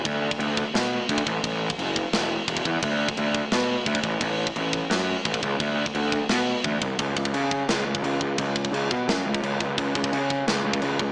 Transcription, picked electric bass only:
X:1
M:4/4
L:1/8
Q:1/4=173
K:Dlyd
V:1 name="Picked electric bass" clef=bass
D,,2 D,,2 B,,2 D,, A,,, | A,,,2 F,,,2 E,,,2 E,,, E,, | D,,2 D,,2 B,,2 D,, A,,, | A,,,2 A,,,2 F,,2 A,,, C,, |
D,,2 D,,2 B,,2 D,, =C,, | C,, C,, C,2 C,, C,, C,, C,, | C,,2 C,, B,, F,, C,, C,, C,, | C,, C,, C,2 C,, C,, C,, C,, |]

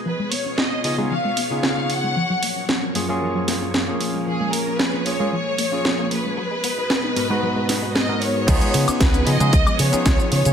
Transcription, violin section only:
X:1
M:4/4
L:1/8
Q:1/4=114
K:C#mix
V:1 name="Violin section"
B c d d e2 e f- | f2 z6 | G A B c c3 B- | B6 d c- |
c2 B d2 c2 c |]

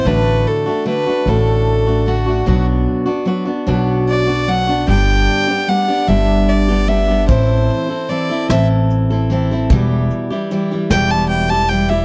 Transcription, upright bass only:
X:1
M:6/8
L:1/8
Q:3/8=50
K:Ador
V:1 name="Upright bass" clef=bass
A,,, z2 A,,,3 | B,,, z2 B,,,3 | G,,, z2 G,,,3 | A,,, z2 A,,,3 |
E,,, z2 E,,,3 |]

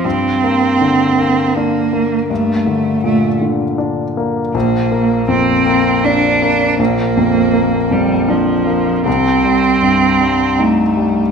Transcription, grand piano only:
X:1
M:3/4
L:1/8
Q:1/4=80
K:Bb
V:1 name="Grand piano" clef=bass
G,, B, D, B, D B, | G,, D, B,, D, D B, | B,,, B, F,, B, D B, | B,,, F,, B, F,, D B, |
C,, G, G,, G, E G, |]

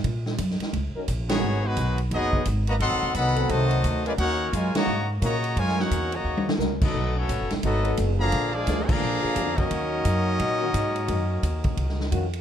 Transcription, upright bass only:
X:1
M:4/4
L:1/8
Q:"Swing" 1/4=174
K:Ebm
V:1 name="Upright bass" clef=bass
B,,2 G,, z D,, z B,,,2 | A,,,2 C,,2 G,,,2 A,,,2 | (3=A,,, ^F,,, E,,, =C,,2 C,,2 =D,,2 | E,,2 G,, z A,,2 B,,2 |
G,,2 _F,,2 E,,2 D,,2 | =B,,,2 (3=A,,, ^F,,, ^D,,, _A,,,2 F,,,2 | B,,,2 =D,,2 B,,, z F,,2 | E,,2 G,,2 B,,2 A,,2 |
G,,2 E,,2 D,,2 F,,2 |]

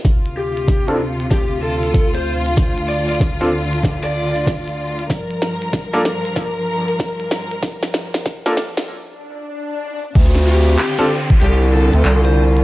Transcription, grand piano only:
X:1
M:4/4
L:1/16
Q:"Swing 16ths" 1/4=95
K:Dm
V:1 name="Grand piano"
z4 z [CDFA] z8 z2 | z4 z [CDFA] z8 z2 | z4 z [B,DFA] z8 z2 | z4 z [B,DFA] z8 z2 |
z4 z [CDFA] z8 z2 |]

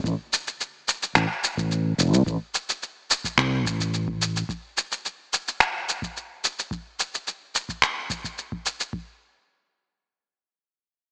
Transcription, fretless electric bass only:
X:1
M:4/4
L:1/16
Q:1/4=108
K:Am
V:1 name="Fretless electric bass" clef=bass
A,,, z6 z A,,, z2 A,,,2 z E,,, C,, | A,,, z6 z C,,2 A,,,4- A,,, z | z16 | z16 |
z16 |]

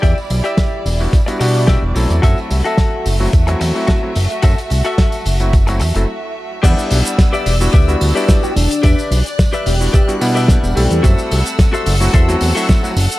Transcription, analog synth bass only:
X:1
M:4/4
L:1/16
Q:1/4=109
K:Em
V:1 name="Analog synth bass" clef=bass
E,, z B,,, z3 E,,,2 z2 B,,3 E,,, B,,, E,, | F,, z C,, z3 F,,,2 E,,2 E,, z3 F,,, z | F,, z C,, z3 F,,,4 E,, F,,, z4 | E,, z B,,, z3 E,,,2 D,,2 D,, z3 E,,, z |
E,, z B,,, z3 E,,,2 z2 B,,3 E,,, B,,, E,, | F,, z C,, z3 F,,,2 E,,2 E,, z3 F,,, z |]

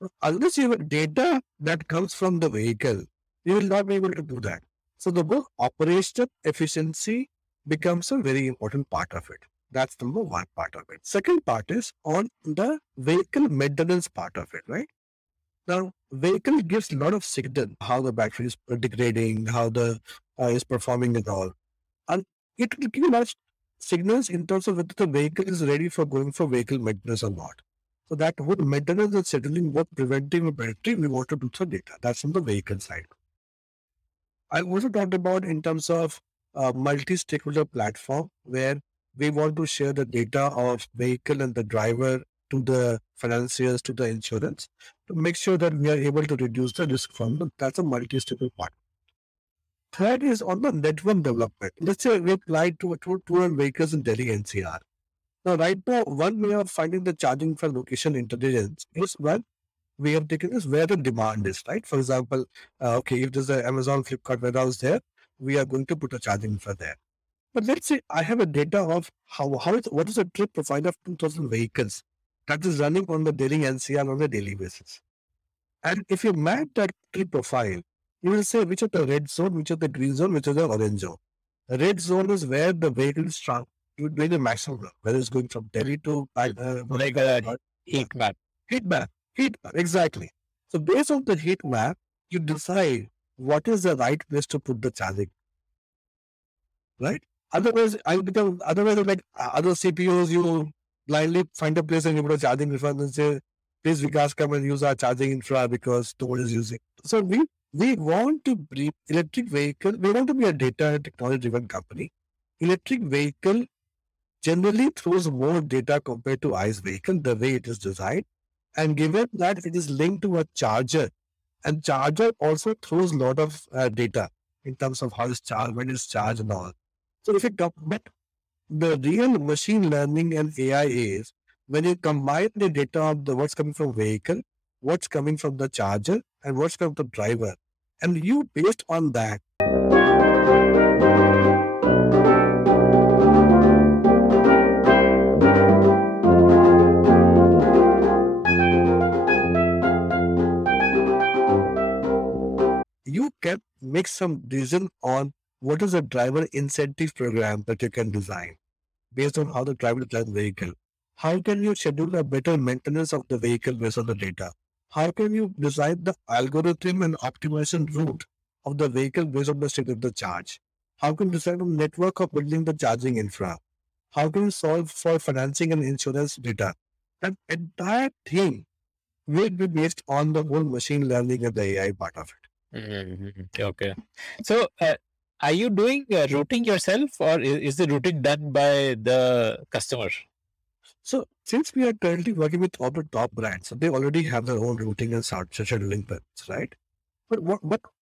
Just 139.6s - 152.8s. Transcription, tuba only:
X:1
M:4/4
L:1/16
Q:1/4=109
K:Cphr
V:1 name="Tuba" clef=bass
C,,3 C,,3 C,,4 G,,4 z2 | =B,,,3 B,,,3 B,,,4 =D,,6 | C,,3 C,,3 C,,4 G,,4 z2 | F,,3 F,,3 F,,4 C,,6 |
[K:Fm] F,,6 C,, F,,3 F,,2 F,,4 | C,,4 z2 G,, C,,3 C,,2 C,,4 |]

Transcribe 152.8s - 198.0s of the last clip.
you can make some decision on what is the driver incentive program that you can design based on how the driver drives the vehicle. How can you schedule a better maintenance of the vehicle based on the data? How can you design the algorithm and optimization route of the vehicle based on the state of the charge? How can you design a network of building the charging infra? How can you solve for financing and insurance data? That entire thing will be based on the whole machine learning and the AI part of it. Mm-hmm. Okay. So, uh, are you doing uh, routing yourself or is, is the routing done by the customer? So since we are currently working with all the top brands, they already have their own routing and scheduling plans, right? But what but